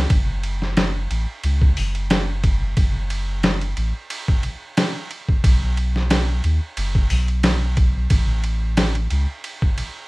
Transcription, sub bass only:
0.10 1.07 F#1 medium
1.10 1.26 A1 medium
1.44 1.73 C#2 medium
1.78 2.74 F#1 medium
2.77 3.74 F#1 medium
3.77 3.93 A1 medium
5.44 6.41 B1 medium
6.44 6.60 D#2 medium
6.77 7.07 F#1 medium
7.11 8.08 B1 medium
8.11 9.08 A1 medium
9.11 9.26 C#2 medium

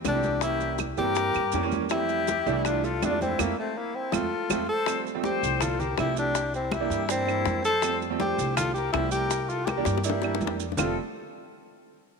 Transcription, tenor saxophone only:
0.07 0.41 D4 loud
0.43 0.77 E4 loud
0.98 1.68 G4 loud
1.91 2.61 E4 loud
2.65 2.85 D4 medium
2.84 3.06 F4 medium
3.04 3.21 D4 loud
3.22 3.41 C4 medium
3.40 3.58 A#3 medium
3.59 3.79 A3 medium
3.77 3.97 A#3 medium
3.95 4.14 C4 medium
4.13 4.68 F4 medium
4.69 5.03 A4 loud
5.25 5.62 G4 medium
5.61 5.81 F4 medium
5.80 5.98 G4 medium
6.00 6.16 E4 loud
6.19 6.52 D4 loud
6.55 6.74 C4 medium
6.73 7.10 E4 medium
7.11 7.62 C4 medium
7.65 7.99 A4 loud
8.21 8.55 G4 loud
8.56 8.73 F4 loud
8.74 8.92 G4 medium
8.92 9.10 E4 loud
9.12 9.51 G4 loud
9.49 9.67 F4 medium
9.66 10.04 G4 medium
10.04 10.56 E4 medium
10.78 10.96 F4 medium

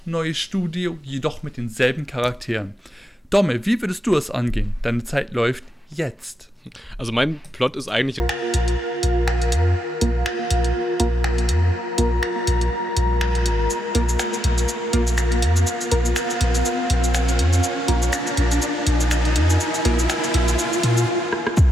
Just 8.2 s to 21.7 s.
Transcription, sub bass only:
8.54 8.75 A#1 loud
9.03 9.54 A#1 loud
9.52 9.74 F2 medium
10.01 10.23 A#1 medium
10.51 10.72 A#1 loud
11.00 11.50 A#1 loud
11.49 11.70 F2 medium
11.98 12.20 A#1 loud
12.47 12.69 A#1 loud
12.97 13.47 A#1 medium
13.46 13.67 G#1 medium
13.95 14.16 A#1 loud
14.44 14.65 A#1 loud
14.93 15.44 A#1 loud
15.42 15.64 F2 medium
15.92 16.13 A#1 medium
16.41 16.62 A#1 loud
16.90 17.41 A#1 loud
17.39 17.61 F2 medium
17.88 18.10 A#1 medium
18.37 18.59 A#1 loud
18.87 19.37 A#1 loud
19.36 19.57 F2 medium
19.85 20.06 A#1 loud
20.34 20.56 A#1 loud
20.83 21.05 A#2 loud

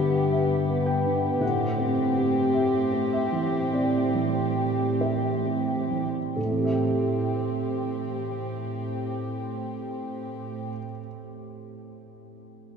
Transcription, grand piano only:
0.00 1.05 D3 soft
0.00 0.68 B3 soft
0.00 0.54 G4 soft
0.00 0.32 E5 medium
0.00 1.41 F#5 medium
0.32 0.90 E5 soft
0.68 1.27 B3 soft
0.86 1.38 G5 medium
1.05 1.42 D3 soft
1.40 3.69 A2 soft
1.40 3.09 F#5 medium
1.78 2.39 C4 soft
2.16 2.77 G4 soft
2.53 3.11 E5 soft
2.92 3.57 C4 soft
3.13 3.69 E5 soft
3.32 3.98 E3 soft
3.73 4.41 C4 soft
3.73 4.98 D5 soft
4.15 4.84 E3 soft
4.57 5.28 G4 soft
5.01 6.33 C5 soft
5.01 5.74 E5 soft
5.44 6.19 C4 soft
5.91 6.37 E3 soft
6.36 10.70 A2 soft
6.36 10.69 A4 soft
6.44 10.77 A3 soft
6.51 10.84 C4 soft
6.58 10.90 G4 soft
6.65 10.98 E5 soft
6.72 11.05 G5 soft

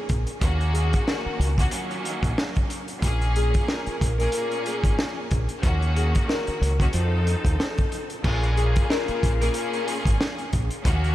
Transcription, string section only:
0.41 1.48 D#3 loud
0.41 1.48 A#3 medium
0.41 1.48 C#4 medium
0.41 1.48 F#4 loud
1.58 1.66 D#3 medium
1.58 1.67 A#3 medium
1.58 1.67 C#4 medium
1.58 1.77 F#4 loud
1.68 2.76 D#3 loud
1.68 2.77 F#3 loud
1.68 2.76 A#3 medium
1.68 2.77 C#4 medium
3.02 4.08 A#2 loud
3.02 4.09 A#3 medium
3.02 4.09 C#4 medium
3.02 4.09 G#4 loud
4.20 4.32 A#2 medium
4.20 4.32 A#3 medium
4.20 4.33 C#4 medium
4.20 4.33 G#4 loud
4.33 5.24 A#2 loud
4.33 5.25 A#3 loud
4.33 5.25 C#4 loud
4.33 5.25 G#4 loud
5.62 6.69 D#3 loud
5.62 6.69 A#3 loud
5.62 6.69 C#4 medium
5.62 6.70 F#4 loud
6.79 6.98 D#3 loud
6.79 6.98 A#3 medium
6.79 6.98 C#4 medium
6.79 6.98 F#4 loud
6.93 8.00 F3 loud
6.93 8.00 C4 medium
6.93 8.00 D#4 medium
6.93 8.00 A4 loud
8.24 9.30 A#2 medium
8.24 9.30 A#3 medium
8.24 9.31 C#4 medium
8.24 9.31 G#4 loud
9.40 9.52 A#2 medium
9.40 9.52 A#3 medium
9.40 9.53 C#4 medium
9.40 9.53 G#4 loud
9.53 10.45 A#2 medium
9.53 10.45 A#3 medium
9.53 10.46 C#4 loud
9.53 10.46 G#4 loud
10.85 11.15 D#3 loud
10.85 11.15 A#3 loud
10.85 11.15 C#4 loud
10.85 11.15 F#4 loud

